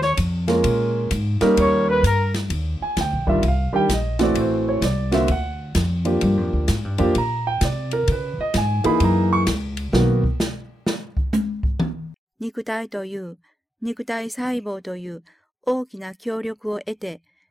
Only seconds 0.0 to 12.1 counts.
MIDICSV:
0, 0, Header, 1, 7, 480
1, 0, Start_track
1, 0, Tempo, 465116
1, 658, Time_signature, 4, 2, 24, 8
1, 12532, End_track
2, 0, Start_track
2, 0, Title_t, "Flugelhorn"
2, 0, Program_c, 0, 56
2, 33, Note_on_c, 0, 73, 91
2, 126, Note_off_c, 0, 73, 0
2, 1657, Note_on_c, 0, 73, 77
2, 1930, Note_off_c, 0, 73, 0
2, 1966, Note_on_c, 0, 71, 94
2, 2105, Note_off_c, 0, 71, 0
2, 2134, Note_on_c, 0, 70, 84
2, 2311, Note_off_c, 0, 70, 0
2, 12532, End_track
3, 0, Start_track
3, 0, Title_t, "Trumpet"
3, 0, Program_c, 1, 56
3, 32, Note_on_c, 1, 73, 76
3, 178, Note_off_c, 1, 73, 0
3, 1645, Note_on_c, 1, 73, 66
3, 1924, Note_off_c, 1, 73, 0
3, 1940, Note_on_c, 1, 71, 74
3, 2091, Note_off_c, 1, 71, 0
3, 2125, Note_on_c, 1, 70, 69
3, 2404, Note_off_c, 1, 70, 0
3, 12532, End_track
4, 0, Start_track
4, 0, Title_t, "Grand piano"
4, 0, Program_c, 2, 0
4, 490, Note_on_c, 2, 56, 69
4, 491, Note_on_c, 2, 58, 68
4, 494, Note_on_c, 2, 61, 64
4, 499, Note_on_c, 2, 65, 64
4, 501, Note_on_c, 2, 70, 74
4, 1104, Note_off_c, 2, 56, 0
4, 1105, Note_off_c, 2, 58, 0
4, 1106, Note_off_c, 2, 61, 0
4, 1108, Note_off_c, 2, 65, 0
4, 1110, Note_off_c, 2, 70, 0
4, 1454, Note_on_c, 2, 55, 84
4, 1455, Note_on_c, 2, 61, 78
4, 1457, Note_on_c, 2, 58, 74
4, 1458, Note_on_c, 2, 63, 77
4, 1463, Note_on_c, 2, 70, 93
4, 2066, Note_off_c, 2, 55, 0
4, 2067, Note_off_c, 2, 61, 0
4, 2068, Note_off_c, 2, 58, 0
4, 2068, Note_off_c, 2, 63, 0
4, 2071, Note_off_c, 2, 70, 0
4, 2915, Note_on_c, 2, 80, 79
4, 3065, Note_off_c, 2, 80, 0
4, 3104, Note_on_c, 2, 79, 80
4, 3372, Note_on_c, 2, 55, 62
4, 3374, Note_on_c, 2, 51, 69
4, 3376, Note_on_c, 2, 62, 60
4, 3379, Note_on_c, 2, 65, 70
4, 3386, Note_off_c, 2, 79, 0
4, 3398, Note_on_c, 2, 76, 78
4, 3522, Note_off_c, 2, 55, 0
4, 3523, Note_off_c, 2, 51, 0
4, 3524, Note_off_c, 2, 62, 0
4, 3525, Note_off_c, 2, 65, 0
4, 3547, Note_off_c, 2, 76, 0
4, 3593, Note_on_c, 2, 77, 72
4, 3844, Note_on_c, 2, 51, 71
4, 3850, Note_on_c, 2, 55, 66
4, 3850, Note_on_c, 2, 62, 62
4, 3855, Note_on_c, 2, 67, 83
4, 3871, Note_off_c, 2, 77, 0
4, 3878, Note_on_c, 2, 79, 92
4, 3998, Note_off_c, 2, 51, 0
4, 4001, Note_off_c, 2, 55, 0
4, 4001, Note_off_c, 2, 62, 0
4, 4003, Note_off_c, 2, 67, 0
4, 4027, Note_off_c, 2, 79, 0
4, 4063, Note_on_c, 2, 75, 66
4, 4325, Note_on_c, 2, 52, 70
4, 4326, Note_on_c, 2, 57, 68
4, 4330, Note_on_c, 2, 60, 68
4, 4332, Note_on_c, 2, 66, 81
4, 4345, Note_off_c, 2, 75, 0
4, 4366, Note_on_c, 2, 74, 84
4, 4511, Note_off_c, 2, 74, 0
4, 4544, Note_on_c, 2, 72, 64
4, 4825, Note_off_c, 2, 72, 0
4, 4836, Note_on_c, 2, 73, 76
4, 4942, Note_off_c, 2, 52, 0
4, 4942, Note_off_c, 2, 57, 0
4, 4944, Note_off_c, 2, 60, 0
4, 4945, Note_off_c, 2, 66, 0
4, 4986, Note_off_c, 2, 73, 0
4, 5006, Note_on_c, 2, 74, 77
4, 5278, Note_on_c, 2, 50, 70
4, 5281, Note_on_c, 2, 58, 63
4, 5285, Note_on_c, 2, 60, 64
4, 5285, Note_on_c, 2, 66, 78
4, 5296, Note_off_c, 2, 74, 0
4, 5308, Note_on_c, 2, 76, 77
4, 5435, Note_off_c, 2, 50, 0
4, 5436, Note_off_c, 2, 58, 0
4, 5438, Note_off_c, 2, 60, 0
4, 5438, Note_off_c, 2, 66, 0
4, 5461, Note_off_c, 2, 76, 0
4, 5486, Note_on_c, 2, 78, 82
4, 6223, Note_off_c, 2, 78, 0
4, 6241, Note_on_c, 2, 53, 67
4, 6247, Note_on_c, 2, 58, 59
4, 6248, Note_on_c, 2, 62, 58
4, 6253, Note_on_c, 2, 67, 69
4, 6859, Note_off_c, 2, 53, 0
4, 6862, Note_off_c, 2, 58, 0
4, 6862, Note_off_c, 2, 62, 0
4, 6865, Note_off_c, 2, 67, 0
4, 7207, Note_on_c, 2, 53, 83
4, 7210, Note_on_c, 2, 58, 78
4, 7212, Note_on_c, 2, 62, 74
4, 7218, Note_on_c, 2, 67, 90
4, 7358, Note_off_c, 2, 53, 0
4, 7360, Note_off_c, 2, 58, 0
4, 7361, Note_off_c, 2, 62, 0
4, 7364, Note_off_c, 2, 67, 0
4, 7410, Note_on_c, 2, 82, 87
4, 7697, Note_off_c, 2, 82, 0
4, 7710, Note_on_c, 2, 79, 91
4, 7862, Note_off_c, 2, 79, 0
4, 7893, Note_on_c, 2, 74, 71
4, 8179, Note_off_c, 2, 74, 0
4, 8183, Note_on_c, 2, 70, 86
4, 8338, Note_off_c, 2, 70, 0
4, 8377, Note_on_c, 2, 71, 68
4, 8661, Note_off_c, 2, 71, 0
4, 8675, Note_on_c, 2, 75, 88
4, 8824, Note_off_c, 2, 75, 0
4, 8849, Note_on_c, 2, 80, 83
4, 9122, Note_on_c, 2, 52, 77
4, 9123, Note_on_c, 2, 58, 66
4, 9129, Note_on_c, 2, 63, 75
4, 9131, Note_on_c, 2, 68, 82
4, 9136, Note_off_c, 2, 80, 0
4, 9143, Note_on_c, 2, 83, 93
4, 9298, Note_off_c, 2, 83, 0
4, 9333, Note_on_c, 2, 82, 75
4, 9618, Note_off_c, 2, 82, 0
4, 9625, Note_on_c, 2, 85, 99
4, 9720, Note_off_c, 2, 85, 0
4, 9738, Note_off_c, 2, 52, 0
4, 9738, Note_off_c, 2, 58, 0
4, 9742, Note_off_c, 2, 63, 0
4, 9743, Note_off_c, 2, 68, 0
4, 10248, Note_on_c, 2, 51, 61
4, 10251, Note_on_c, 2, 58, 59
4, 10255, Note_on_c, 2, 59, 60
4, 10259, Note_on_c, 2, 66, 73
4, 10533, Note_off_c, 2, 51, 0
4, 10534, Note_off_c, 2, 58, 0
4, 10536, Note_off_c, 2, 59, 0
4, 10538, Note_off_c, 2, 66, 0
4, 12532, End_track
5, 0, Start_track
5, 0, Title_t, "Upright bass"
5, 0, Program_c, 3, 32
5, 0, Note_on_c, 3, 39, 88
5, 162, Note_off_c, 3, 39, 0
5, 179, Note_on_c, 3, 41, 84
5, 644, Note_off_c, 3, 41, 0
5, 658, Note_on_c, 3, 46, 86
5, 1124, Note_off_c, 3, 46, 0
5, 1141, Note_on_c, 3, 44, 85
5, 1431, Note_off_c, 3, 44, 0
5, 1621, Note_on_c, 3, 39, 80
5, 2085, Note_off_c, 3, 39, 0
5, 2096, Note_on_c, 3, 43, 82
5, 2563, Note_off_c, 3, 43, 0
5, 2580, Note_on_c, 3, 39, 83
5, 2870, Note_off_c, 3, 39, 0
5, 3062, Note_on_c, 3, 38, 83
5, 3224, Note_on_c, 3, 34, 53
5, 3239, Note_off_c, 3, 38, 0
5, 3370, Note_off_c, 3, 34, 0
5, 3376, Note_on_c, 3, 31, 66
5, 3526, Note_off_c, 3, 31, 0
5, 3534, Note_on_c, 3, 36, 82
5, 3827, Note_off_c, 3, 36, 0
5, 4012, Note_on_c, 3, 34, 76
5, 4480, Note_off_c, 3, 34, 0
5, 4485, Note_on_c, 3, 33, 80
5, 4957, Note_off_c, 3, 33, 0
5, 4969, Note_on_c, 3, 36, 84
5, 5439, Note_off_c, 3, 36, 0
5, 5455, Note_on_c, 3, 38, 78
5, 5922, Note_off_c, 3, 38, 0
5, 5934, Note_on_c, 3, 41, 84
5, 6401, Note_off_c, 3, 41, 0
5, 6418, Note_on_c, 3, 43, 90
5, 6577, Note_off_c, 3, 43, 0
5, 6577, Note_on_c, 3, 41, 53
5, 6733, Note_off_c, 3, 41, 0
5, 6739, Note_on_c, 3, 38, 63
5, 6887, Note_off_c, 3, 38, 0
5, 6898, Note_on_c, 3, 44, 86
5, 7064, Note_off_c, 3, 44, 0
5, 7064, Note_on_c, 3, 43, 57
5, 7212, Note_off_c, 3, 43, 0
5, 7219, Note_on_c, 3, 41, 69
5, 7366, Note_off_c, 3, 41, 0
5, 7382, Note_on_c, 3, 46, 80
5, 7844, Note_off_c, 3, 46, 0
5, 7857, Note_on_c, 3, 48, 88
5, 8322, Note_off_c, 3, 48, 0
5, 8336, Note_on_c, 3, 49, 84
5, 8627, Note_off_c, 3, 49, 0
5, 8816, Note_on_c, 3, 44, 85
5, 9107, Note_off_c, 3, 44, 0
5, 9289, Note_on_c, 3, 42, 82
5, 9757, Note_off_c, 3, 42, 0
5, 9767, Note_on_c, 3, 37, 86
5, 10236, Note_off_c, 3, 37, 0
5, 10243, Note_on_c, 3, 35, 86
5, 10552, Note_off_c, 3, 35, 0
5, 12532, End_track
6, 0, Start_track
6, 0, Title_t, "Muted upright bass strokes"
6, 1456, Note_on_c, 9, 29, 38
6, 1559, Note_off_c, 9, 29, 0
6, 2897, Note_on_c, 9, 29, 38
6, 3000, Note_off_c, 9, 29, 0
6, 3845, Note_on_c, 9, 29, 36
6, 3949, Note_off_c, 9, 29, 0
6, 8650, Note_on_c, 9, 29, 40
6, 8753, Note_off_c, 9, 29, 0
6, 9129, Note_on_c, 9, 29, 40
6, 9232, Note_off_c, 9, 29, 0
6, 12532, End_track
7, 0, Start_track
7, 0, Title_t, "Drums"
7, 17, Note_on_c, 9, 38, 34
7, 120, Note_off_c, 9, 38, 0
7, 179, Note_on_c, 9, 44, 54
7, 179, Note_on_c, 9, 51, 72
7, 282, Note_off_c, 9, 44, 0
7, 282, Note_off_c, 9, 51, 0
7, 494, Note_on_c, 9, 51, 46
7, 495, Note_on_c, 9, 38, 48
7, 597, Note_off_c, 9, 51, 0
7, 598, Note_off_c, 9, 38, 0
7, 659, Note_on_c, 9, 51, 71
7, 763, Note_off_c, 9, 51, 0
7, 1142, Note_on_c, 9, 44, 57
7, 1142, Note_on_c, 9, 51, 68
7, 1245, Note_off_c, 9, 44, 0
7, 1245, Note_off_c, 9, 51, 0
7, 1454, Note_on_c, 9, 51, 51
7, 1455, Note_on_c, 9, 38, 37
7, 1557, Note_off_c, 9, 51, 0
7, 1558, Note_off_c, 9, 38, 0
7, 1623, Note_on_c, 9, 51, 69
7, 1726, Note_off_c, 9, 51, 0
7, 2106, Note_on_c, 9, 44, 59
7, 2106, Note_on_c, 9, 51, 71
7, 2210, Note_off_c, 9, 44, 0
7, 2210, Note_off_c, 9, 51, 0
7, 2418, Note_on_c, 9, 51, 49
7, 2419, Note_on_c, 9, 38, 51
7, 2522, Note_off_c, 9, 51, 0
7, 2523, Note_off_c, 9, 38, 0
7, 2581, Note_on_c, 9, 51, 62
7, 2684, Note_off_c, 9, 51, 0
7, 3062, Note_on_c, 9, 44, 52
7, 3062, Note_on_c, 9, 51, 64
7, 3063, Note_on_c, 9, 38, 60
7, 3165, Note_off_c, 9, 44, 0
7, 3165, Note_off_c, 9, 51, 0
7, 3166, Note_off_c, 9, 38, 0
7, 3373, Note_on_c, 9, 36, 56
7, 3476, Note_off_c, 9, 36, 0
7, 3538, Note_on_c, 9, 51, 56
7, 3641, Note_off_c, 9, 51, 0
7, 4020, Note_on_c, 9, 44, 63
7, 4020, Note_on_c, 9, 51, 62
7, 4021, Note_on_c, 9, 38, 64
7, 4123, Note_off_c, 9, 44, 0
7, 4123, Note_off_c, 9, 51, 0
7, 4124, Note_off_c, 9, 38, 0
7, 4326, Note_on_c, 9, 51, 44
7, 4327, Note_on_c, 9, 38, 46
7, 4429, Note_off_c, 9, 51, 0
7, 4430, Note_off_c, 9, 38, 0
7, 4493, Note_on_c, 9, 51, 63
7, 4596, Note_off_c, 9, 51, 0
7, 4975, Note_on_c, 9, 44, 52
7, 4975, Note_on_c, 9, 51, 59
7, 4976, Note_on_c, 9, 38, 67
7, 5078, Note_off_c, 9, 44, 0
7, 5078, Note_off_c, 9, 51, 0
7, 5079, Note_off_c, 9, 38, 0
7, 5286, Note_on_c, 9, 51, 47
7, 5287, Note_on_c, 9, 38, 46
7, 5389, Note_off_c, 9, 51, 0
7, 5390, Note_off_c, 9, 38, 0
7, 5449, Note_on_c, 9, 51, 55
7, 5553, Note_off_c, 9, 51, 0
7, 5931, Note_on_c, 9, 44, 59
7, 5931, Note_on_c, 9, 51, 67
7, 5932, Note_on_c, 9, 38, 66
7, 6035, Note_off_c, 9, 44, 0
7, 6035, Note_off_c, 9, 51, 0
7, 6036, Note_off_c, 9, 38, 0
7, 6244, Note_on_c, 9, 51, 46
7, 6347, Note_off_c, 9, 51, 0
7, 6410, Note_on_c, 9, 51, 59
7, 6513, Note_off_c, 9, 51, 0
7, 6892, Note_on_c, 9, 44, 58
7, 6892, Note_on_c, 9, 51, 64
7, 6893, Note_on_c, 9, 38, 68
7, 6995, Note_off_c, 9, 44, 0
7, 6995, Note_off_c, 9, 51, 0
7, 6996, Note_off_c, 9, 38, 0
7, 7205, Note_on_c, 9, 51, 48
7, 7308, Note_off_c, 9, 51, 0
7, 7377, Note_on_c, 9, 51, 61
7, 7480, Note_off_c, 9, 51, 0
7, 7853, Note_on_c, 9, 44, 59
7, 7853, Note_on_c, 9, 51, 67
7, 7854, Note_on_c, 9, 38, 64
7, 7956, Note_off_c, 9, 44, 0
7, 7956, Note_off_c, 9, 51, 0
7, 7957, Note_off_c, 9, 38, 0
7, 8166, Note_on_c, 9, 51, 45
7, 8269, Note_off_c, 9, 51, 0
7, 8334, Note_on_c, 9, 51, 64
7, 8437, Note_off_c, 9, 51, 0
7, 8811, Note_on_c, 9, 44, 49
7, 8811, Note_on_c, 9, 51, 70
7, 8812, Note_on_c, 9, 38, 68
7, 8915, Note_off_c, 9, 44, 0
7, 8915, Note_off_c, 9, 51, 0
7, 8916, Note_off_c, 9, 38, 0
7, 9125, Note_on_c, 9, 51, 50
7, 9228, Note_off_c, 9, 51, 0
7, 9289, Note_on_c, 9, 51, 63
7, 9392, Note_off_c, 9, 51, 0
7, 9769, Note_on_c, 9, 44, 56
7, 9769, Note_on_c, 9, 51, 74
7, 9770, Note_on_c, 9, 38, 69
7, 9872, Note_off_c, 9, 44, 0
7, 9872, Note_off_c, 9, 51, 0
7, 9873, Note_off_c, 9, 38, 0
7, 10082, Note_on_c, 9, 51, 47
7, 10185, Note_off_c, 9, 51, 0
7, 10251, Note_on_c, 9, 38, 97
7, 10354, Note_off_c, 9, 38, 0
7, 10565, Note_on_c, 9, 36, 75
7, 10668, Note_off_c, 9, 36, 0
7, 10732, Note_on_c, 9, 44, 58
7, 10733, Note_on_c, 9, 38, 99
7, 10835, Note_off_c, 9, 44, 0
7, 10836, Note_off_c, 9, 38, 0
7, 11213, Note_on_c, 9, 38, 92
7, 11316, Note_off_c, 9, 38, 0
7, 11524, Note_on_c, 9, 36, 75
7, 11627, Note_off_c, 9, 36, 0
7, 11692, Note_on_c, 9, 44, 56
7, 11693, Note_on_c, 9, 48, 92
7, 11795, Note_off_c, 9, 44, 0
7, 11796, Note_off_c, 9, 48, 0
7, 12005, Note_on_c, 9, 36, 75
7, 12108, Note_off_c, 9, 36, 0
7, 12173, Note_on_c, 9, 47, 103
7, 12276, Note_off_c, 9, 47, 0
7, 12532, End_track
0, 0, End_of_file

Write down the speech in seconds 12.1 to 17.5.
肉体という、肉体細胞という大きな協力を得て、